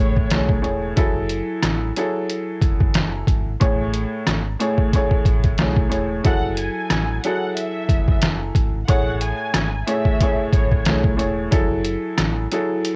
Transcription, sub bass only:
Already playing: A1
0.31 B1
0.64 E1
0.97 F#1
1.63 A1
2.62 F#1
2.95 F#1
3.27 G#1
3.61 A1
4.27 G#1
5.25 A1
5.59 B1
5.92 E1
6.25 F#1
6.91 A1
7.89 F#1
8.23 F#1
8.55 G#1
8.89 A1
9.55 G#1
10.53 A1
10.86 B1
11.20 E1
11.52 F#1
12.18 A1

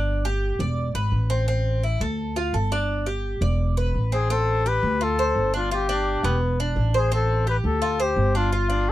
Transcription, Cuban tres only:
Already playing: D4
0.25 G4
0.60 D5
0.95 B4
1.30 C4
1.48 C4
1.83 E4
2.01 A4
2.36 F4
2.54 A4
2.72 D4
3.06 G4
3.42 D5
3.77 B4
4.12 C4
4.30 C4
4.66 G4
5.01 F4
5.19 C5
5.54 D4
5.71 F4
5.89 D4
6.24 B3
6.60 D4
6.94 C5
7.12 C4
7.47 G4
7.82 F4
8.00 C5
8.35 D4
8.52 F4
8.70 D4

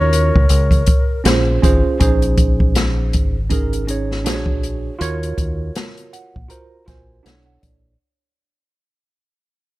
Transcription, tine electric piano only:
Already playing: C#4 F4 F#4 A#4
1.24 C#4 F4 G#4 C5
1.62 C#4 F4 G#4 C5
1.99 C#4 D#4 G#4 C5
3.50 C#4 D#4 G#4 A#4
3.87 C#4 D#4 G#4 C#5
4.25 D4 F#4 G#4 C5
4.34 C#5
4.99 F4 F#4 A#4 C#5
6.13 F#5
6.48 F4 F#4 A#4 C5 A#5
6.86 F4 F#4 A#4 C5 G#5
7.23 D4 E4 A4 C#5 F#5
7.46 F#5
7.62 D5

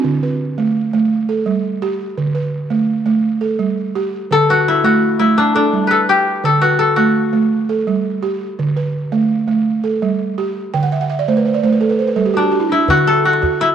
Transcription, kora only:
Already playing: D4
4.32 A4
4.50 F#4
4.68 E4
4.84 F#4
5.19 E4
5.38 D4
5.56 D4
5.87 A4 B4
6.09 G4
6.45 A4
6.61 F#4
6.79 A4
6.96 F#4
12.37 D4
12.72 E4
12.90 F#4
13.07 A4
13.25 F#4
13.61 E4

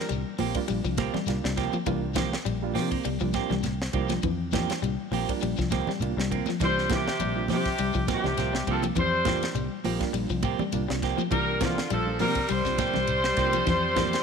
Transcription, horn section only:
6.65 C5
6.95 G4
7.54 G4
8.13 G4
8.71 A4
8.99 C5
11.32 A#4
11.63 F4
11.92 A4
12.20 A#4
12.49 C5

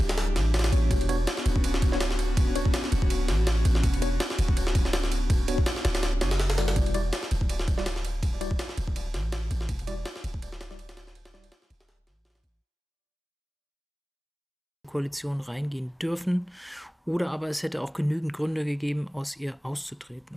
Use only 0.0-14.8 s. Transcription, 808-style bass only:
0.00 D1
0.36 A1
0.72 A1
0.91 E1
1.45 D1
2.92 D1
3.29 A1
3.65 A1
3.83 E1
4.38 D1
5.85 D1
6.21 F#1
6.76 E1
7.31 D1
8.77 D1
9.14 A1
9.51 A1
9.69 E1
10.24 D1
11.70 D1
12.07 A1
12.43 A1

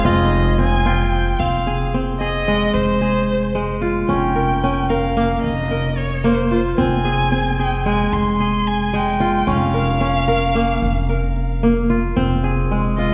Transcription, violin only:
0.05 D#5
0.60 G#5
0.87 G5
1.40 F5
2.19 D#5
2.74 C5
4.09 G5
4.89 F5
5.43 D#5
5.97 C#5
6.25 C5
6.77 G#5
7.59 G5
7.86 G#5
8.13 C6
8.67 G#5
8.96 G5
9.50 F5
12.97 D#5

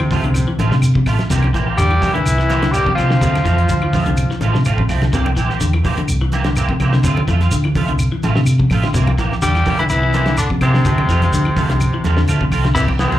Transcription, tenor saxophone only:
Already playing: C4
1.77 G4
2.13 E4
2.72 G4
2.95 F4
9.42 G4
9.79 E4
9.90 E4
10.38 D4
10.62 C4
12.75 E4
13.00 C4

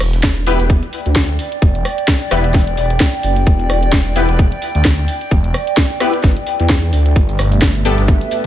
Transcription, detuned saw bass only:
0.00 E1
0.37 E1
0.60 E1
1.06 D2
1.62 E1
2.31 E1
2.67 E1
2.77 E1
3.24 F#1
3.47 E1
3.70 E1
4.06 E1
4.29 E1
4.75 D2
5.31 E1
6.24 G1
6.60 E2
6.93 D2
7.16 G1
7.39 G1
7.75 G1
7.98 G1

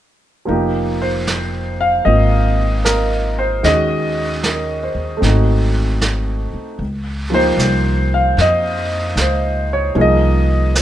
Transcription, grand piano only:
0.45 F3 A#3 D#4
0.51 G4
1.02 C5
1.81 F5
2.05 A#3 C4 F4 D#5
2.85 A#4
3.39 C5
3.63 D#3 G#3 C#4 D#5
3.68 F#4
4.44 A#4
4.83 C5
5.17 A3 C4
5.25 D#4 F#4
7.30 F3 A#3 D#4
7.34 G4 C5
8.14 F5
8.41 D#5
9.21 C5
9.73 C#5
9.95 F3 A#3 D#4 G#4
10.01 D#5
10.74 C5

